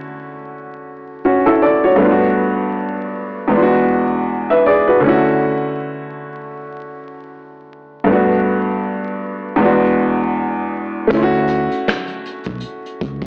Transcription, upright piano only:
Already playing: D3 A3 C#4 E4 F#4
1.25 C#4 F#4
1.46 E4 A4
1.62 A4 D5
1.84 F#4 C#5
1.96 G2 A3
2.00 B3 D4 F4
2.11 F#4
3.48 E2 G#3 B3
3.54 D4 F4
3.62 F#4
4.50 B4 E5
4.66 G#4 D5
4.88 F#4 B4
5.00 D3 A3
5.04 C#4 E4
5.08 F#4
8.04 G2 A3
8.09 B3 D4 F#4
9.56 E2 G#3
9.60 B3 D4
9.65 F#4
11.07 A3 C#4
11.13 E4 F4
11.23 F#4

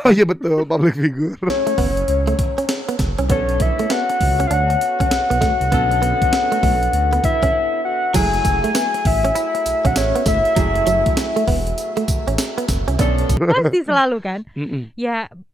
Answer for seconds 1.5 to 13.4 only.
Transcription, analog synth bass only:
1.78 F#1
2.08 C#2
2.99 F#1
3.19 C2
3.30 B1
4.21 C#2
4.51 D2
5.12 B1
5.31 B1
5.61 C2
5.72 B1
6.63 B1
6.93 D2
8.14 F#1
8.45 F#1
9.05 A1
9.66 B1
9.85 B1
9.96 A1
10.26 G1
10.57 F#1
10.87 F#1
11.48 E1
12.08 A1
12.28 A1
12.69 F#1
12.88 C2
12.99 B1
13.30 B1

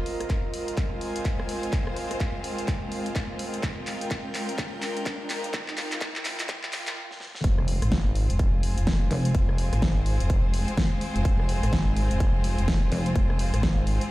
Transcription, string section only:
Already playing: G#3 C4 F4 C5
3.63 A#4
7.44 G#3 C4 F4 C5

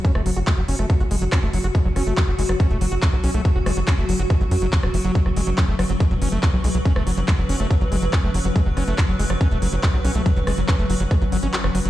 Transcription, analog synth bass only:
0.15 F#1
0.26 F#1
0.36 F#1
0.58 F#1
0.68 F#1
0.79 F#1
1.00 G#1
1.11 F#1
1.22 F#1
1.43 F#1
1.53 F#1
1.64 F#1
1.85 F#1
1.96 F#1
2.07 F#1
2.28 F#1
2.39 F#1
2.49 F#1
2.70 E1
2.81 F#1
2.92 F#1
3.13 B1
3.24 B1
3.34 B1
3.56 F#1
3.66 F#1
3.77 F#1
3.98 F#1
4.09 F#1
4.19 F#1
4.41 G#1
4.51 F#2
4.62 F#1
4.83 E1
4.94 F#1
5.05 F#1
5.26 F#1
5.36 F#1
5.47 F#1
5.68 F#1
5.79 F#1
5.90 F#1
6.11 E1
6.22 F#1
6.32 F#1
6.53 B1
6.64 B1
6.75 B1
6.96 F#1
7.07 F#1
7.17 F#1
7.39 F#1
7.49 F#1
7.60 F#1
7.81 G#1
7.92 F#1
8.02 F#1
8.24 F#1
8.34 F#1
8.45 F#1
8.66 F#1
8.77 F#1
8.88 F#1
9.09 F#1
9.19 F#1
9.30 F#1
9.51 E1
9.62 F#1
9.73 F#1
9.94 B1
10.05 B1
10.15 B1
10.36 F#1
10.47 F#1
10.58 F#1
10.79 F#1
10.90 F#1
11.00 F#1
11.22 G#1
11.32 G#1
11.43 G#1
11.64 F#1
11.75 F#1
11.85 F#1

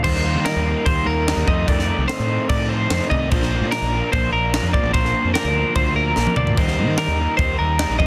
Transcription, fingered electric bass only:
0.05 D#2
0.35 D#3
0.56 D#2
0.86 D#2
1.07 D#2
1.37 D#2
1.48 F2
1.98 C2
2.19 A2
2.50 A2
2.90 F2
3.12 C2
3.32 A#1
3.61 A#2
3.82 A#1
4.13 A#1
4.32 A#1
4.62 F2
4.83 A1
4.94 A#1
5.24 F2
5.44 D2
5.76 D2
6.17 A#1
6.37 D2
6.57 D#2
6.87 D#3
7.08 D#2
7.39 D#2
7.60 D#2
7.90 A#1
8.00 F2

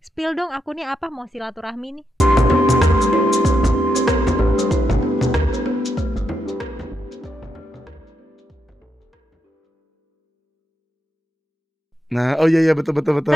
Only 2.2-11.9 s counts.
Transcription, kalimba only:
2.37 C4
2.50 B3
2.82 A3
3.01 G3
3.13 E4
3.45 C4
3.95 C4
4.08 B3
4.39 A3
4.58 G3
4.71 E4
5.03 B3
5.53 B3
5.66 B3
5.97 A3
6.16 G3
6.29 E4
6.60 B3
7.11 B3
7.24 B3
7.55 A3
7.74 G3
7.87 E4
8.19 B3
8.69 B3
8.82 A4
9.00 A4
9.13 E4
9.44 G4
9.63 G3

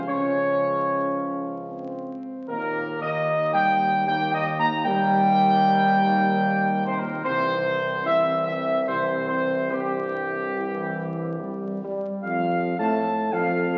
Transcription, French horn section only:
0.07 F3 C#4
1.68 C4
2.48 D#3 A#3
4.07 D#3 A#3
4.85 D#3 A#3
7.24 E3 C4
8.05 E3 C4
8.89 E3 C4
9.71 E3 C4
10.55 E3
11.39 G3
11.82 G3
13.06 A4

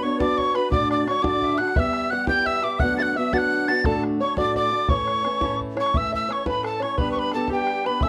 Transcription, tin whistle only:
0.03 C#6
0.21 D6
0.38 C#6
0.56 B5
0.71 D6
0.91 D6
1.07 C#6
1.22 D6
1.58 F#6
1.75 F#6
1.79 E6
2.10 F#6
2.29 G6
2.46 E6
2.64 D6
2.79 F#6
2.98 A6
3.02 F#6
3.17 E6
3.33 A6
3.38 F#6
3.68 A6
3.86 A5
4.21 C#6
4.38 D6
4.56 D6
4.89 C#6
5.80 C#6
5.97 E6
6.15 E6
6.33 C#6
6.48 B5
6.66 A5
6.83 C#6
6.98 B5
7.12 C#6
7.19 B5
7.34 A5
7.53 G5
7.86 B5
8.03 E6

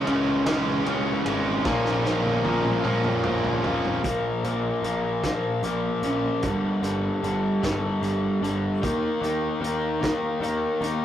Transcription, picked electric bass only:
0.08 C#2
0.47 C#2
0.86 C#2
1.26 G#1
1.65 A#1
2.45 A#1
2.85 A#1
3.24 A#1
3.64 F1
4.04 A#1
4.43 A#1
4.82 A#1
5.63 A#1
6.03 A#1
6.44 G1
6.82 G1
7.23 G1
7.63 G1
8.01 G1
8.41 G1
8.84 D#2
9.21 D#2
9.61 D#2
10.40 D#2
10.81 D#2

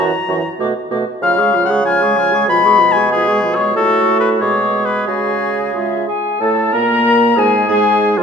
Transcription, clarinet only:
Already playing: F#4
0.28 F#4
0.59 F#4
0.90 F#4
1.22 F4
1.38 G#4
1.55 F4
1.70 G#4
1.86 F4
2.01 G#4
2.17 F4
2.33 G#4
2.49 F4
2.65 G#4
2.80 F4
2.97 G#4
3.12 F4
3.28 G#4
3.43 F4
3.59 G#4
3.76 F#4
4.41 G#4
5.08 F#4
5.74 F4
6.08 G#4
6.40 A4
6.73 A#4
7.37 G#4
7.69 G#4
8.19 F4

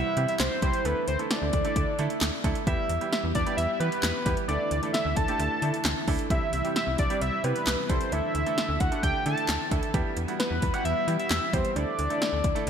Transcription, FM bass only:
0.17 C3
0.40 C2
0.62 C2
0.85 D2
1.08 D2
1.42 D2
1.53 D2
1.76 D2
1.99 D3
2.22 D2
2.44 D2
2.67 E2
2.89 E2
3.24 E2
3.35 E2
3.58 E2
3.80 E3
4.03 E2
4.26 E2
4.49 D2
4.71 D2
5.05 D2
5.17 D2
5.39 D2
5.62 D3
5.85 D2
6.08 D2
6.30 C2
6.53 C2
6.87 C2
6.99 C2
7.21 C2
7.44 C3
7.67 C2
7.90 C2
8.12 D2
8.35 D2
8.69 D2
8.81 D2
9.03 D2
9.26 D3
9.49 D2
9.71 D2
9.94 E2
10.17 E2
10.51 E2
10.62 E2
10.85 E2
11.08 E3
11.30 E2
11.53 E2
11.76 D2
11.99 D2
12.33 D2
12.44 D2

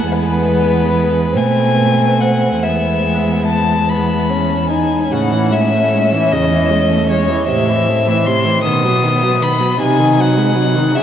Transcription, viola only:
0.10 G#3
1.36 A3
2.63 G#3
5.12 C#3
5.32 E3
5.52 G#3
5.73 A3
5.93 G#3
6.12 E3
6.32 C#3
6.51 E3
6.70 G#3
6.90 A3
7.11 G#3
7.29 E3
7.49 C3
7.69 E3
7.88 A3
8.07 E3
8.27 C3
8.46 E3
8.64 D#3
8.84 F#3
9.03 D#3
9.23 F#3
9.41 D#3
9.61 F#3
9.80 C3
10.00 D#3
10.18 F#3
10.37 G#3
10.55 F#3
10.75 D#3
10.94 C#3

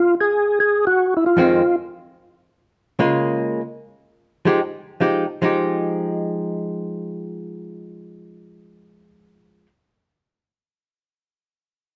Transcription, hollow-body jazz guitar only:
1.37 F2 D#3 G#3 C4
2.99 C#3 G#3 A#3 F4
4.45 F3 G#3 D#4 G4
5.00 F3 G#3 D#4 G4
5.42 F3 G#3 D#4 G4

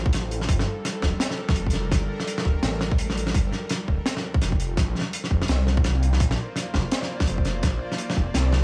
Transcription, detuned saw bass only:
Already playing: A1
0.49 G1
1.02 D1
1.56 F1
1.92 G1
2.45 D1
2.63 A1
3.34 G1
3.88 D1
4.42 F1
4.77 A#1
5.31 F1
5.49 C2
6.20 A#1
6.74 F1
7.27 F1
7.63 A#1
8.17 F1
8.34 C2

